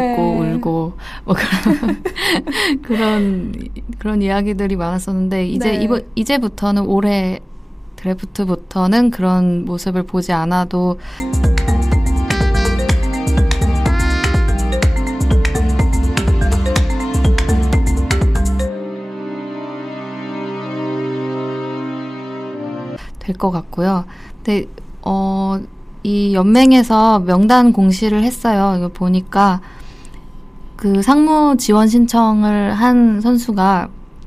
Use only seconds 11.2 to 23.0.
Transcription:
Already playing: D#3 A#3 F4 G4
11.20 C4
11.33 C2, cabasa
11.44 A#4, kick, mid tom, cabasa
11.58 finger snap, cabasa
11.68 C2 A#3, mid tom, djembe tone, cabasa
11.82 cabasa
11.92 C4, kick, djembe tone, cabasa
12.06 C2 C4, cabasa
12.16 djembe tone, cabasa
12.30 C2 G4, finger snap, kick, mid tom, cabasa
12.41 kick, djembe tone, cabasa
12.55 A#1 G3 G4, cabasa
12.65 djembe slap, djembe tone, cabasa
12.79 C5, cabasa
12.89 C2 D#4, finger snap, kick, djembe slap, cabasa
13.03 C4, cabasa
13.13 C4, cabasa
13.27 C2, cabasa
13.37 A#4, kick, mid tom, cabasa
13.51 finger snap, cabasa
13.61 C2 A#3, mid tom, djembe tone, cabasa
13.75 cabasa
13.86 C4 F4, kick, djembe slap, djembe tone, cabasa
14.00 C2 C4, cabasa
14.10 cabasa
14.24 C2 G4, finger snap, djembe slap, cabasa
14.34 kick, cabasa
14.48 A#1 G3, djembe slap, cabasa
14.59 cabasa
14.72 C5, cabasa
14.82 C2 D3 A3 D4 F4, finger snap, kick, djembe slap, cabasa
14.96 C4, cabasa
15.07 C4, cabasa
15.21 C2, cabasa
15.31 A4, kick, mid tom, cabasa
15.45 finger snap, cabasa
15.55 C2 A3, mid tom, djembe tone, cabasa
15.69 cabasa
15.79 C4, kick, djembe tone, cabasa
15.93 C2 C4, cabasa
16.03 djembe tone, cabasa
16.17 C2 G4, finger snap, kick, mid tom, cabasa
16.27 kick, djembe tone, cabasa
16.41 C2 G3, cabasa
16.52 djembe slap, djembe tone, cabasa
16.66 C5, cabasa
16.76 C2, finger snap, kick, djembe slap, cabasa
16.90 C4, cabasa
17.00 C4, cabasa
17.14 C2, cabasa
17.24 A4, kick, mid tom, cabasa
17.38 finger snap, cabasa
17.48 C2 A3, mid tom, djembe tone, cabasa
17.63 cabasa
17.73 C4, kick, djembe slap, djembe tone, cabasa
17.87 C2 C4, cabasa
17.97 djembe tone, cabasa
18.10 C2 G4, finger snap, djembe slap, cabasa
18.21 kick, cabasa
18.35 C2 G3, djembe slap, cabasa
18.45 cabasa
18.60 C5, cabasa
18.70 C3 G3 D4 D#4
20.64 C4
22.57 C2 A#2 F3 C4 D4

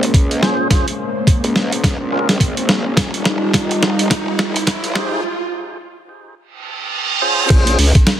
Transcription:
Already playing: A#1 G#3 A#3 C#4 C5, riser
0.03 closed hi-hat
0.14 C#2, kick, closed hi-hat
0.31 closed hi-hat
0.42 C#4 F4 G#4 C5, snare
0.71 C#4 F4 G#4 C5, kick, snare, closed hi-hat
0.88 closed hi-hat
1.27 kick, closed hi-hat
1.44 C#2, closed hi-hat
1.56 snare
1.72 closed hi-hat
1.84 C#2, kick, snare, closed hi-hat
2.00 A#1
2.12 C#4 F4 G#4 A#4
2.29 snare, closed hi-hat
2.40 kick, closed hi-hat
2.57 G#1, closed hi-hat
2.69 snare
2.97 F1 G3 D#4 F4, kick, snare, closed hi-hat
3.14 closed hi-hat
3.25 snare
3.42 F1
3.53 F1, kick, snare, closed hi-hat
3.71 closed hi-hat
3.83 snare
3.99 closed hi-hat
4.10 kick, snare, closed hi-hat
4.38 F1, snare
4.56 closed hi-hat
4.67 G#1, kick, snare, closed hi-hat
4.84 closed hi-hat
4.95 D#4 G4 G#4 C5, snare
6.37 reverse cymbal
7.22 C#4 F4 G#4 C5
7.50 A#1 G#3 C4 C#4 A#4, kick, closed hi-hat, crash
7.67 closed hi-hat
7.79 C#2, open hi-hat
7.95 kick, closed hi-hat
8.07 snare, closed hi-hat

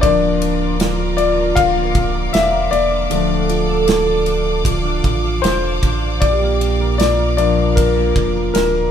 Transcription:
Already playing: F3 C4 D#4 F4 A4
0.01 D1 D3 F3 A#3 D4 A#4 D5 D6, kick, ride
0.22 A#3
0.42 D4, ride
0.61 A#4
0.79 D4 F4, snare, ride
0.99 A#4
1.17 A#3 D5, ride
1.38 D4
1.55 D1 D3 F5, kick, ride
1.75 A#3
1.95 D4, kick, ride
2.14 A#4
2.33 E1 D4 E5, snare, ride
2.52 A#4
2.71 E1 A#3 D5, ride
2.91 D4
3.10 D1 D3 F3 A3 D4 A4 F5, ride
3.30 D4
3.49 F4, ride
3.68 A4
3.87 F4, snare, ride
4.06 A4
4.26 D4, ride
4.45 F4
4.65 D3 F4, kick, ride
4.85 D4
5.04 A1 F4, kick, ride
5.24 A4
5.42 E1 F4 C5, snare, ride
5.63 A4
5.83 A1 D4, kick, ride
6.02 F4
6.20 A#1 A#2 G4 A#4 D5, kick, ride
6.41 A#3
6.61 D4, ride
6.80 A#4
6.98 D4 F4 D5, snare, ride
7.19 A#4
7.37 F3 A#3 D4 D5, ride
7.58 D4
7.75 A#2 A#4, kick, ride
7.97 A#3
8.16 F1 D4, kick, ride
8.35 A#4
8.54 D1 D4 A#4, snare, ride
8.74 A#4

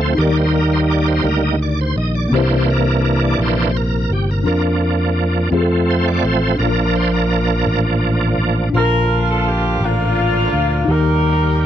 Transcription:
Already playing: D2 F3 A3 C4 F4 A4
0.01 C5
0.15 D#2 D#3 G3 A#3 D#4 G4
0.20 A#4 D5
0.37 C5
0.54 A#4
0.73 C5
0.91 D5
1.08 C5
1.23 D2 G3 A#3 D#4 A#4
1.43 D#5
1.62 D5
1.81 C5
1.96 A#1 D#5
2.15 D5
2.28 C2 C3 A#3 C4 D4
2.33 E3 A#3 D4 G4 C5
2.38 E4
2.70 A#4
3.05 A#4
3.24 D5
3.38 A#1 E3 A#3 D4 C5
3.77 A#4
4.10 G1 G4
4.31 A#4
4.44 F2 F3 A#3 D4 F4 A#4
4.48 D4
5.51 F2 F3 A3 C4 F4 G#4
5.61 A4
5.91 C5
6.08 D5
6.23 A1 C5
6.55 A#1 A#2 F3 A#3 D4 F4
6.59 D4 A#4
6.96 C5
7.13 A#4
7.67 A1
8.38 A1
8.70 A#1 A#2 D4 F4
8.74 C3 F3 A#3 D4 F4 A#4
8.81 D3
9.31 A4
9.49 G4
9.81 A1 A#3 D4
9.85 F4
10.53 D2
10.85 D#2 D#3 D#4 G4
10.89 G3 A#3 D#4 G4 A#4

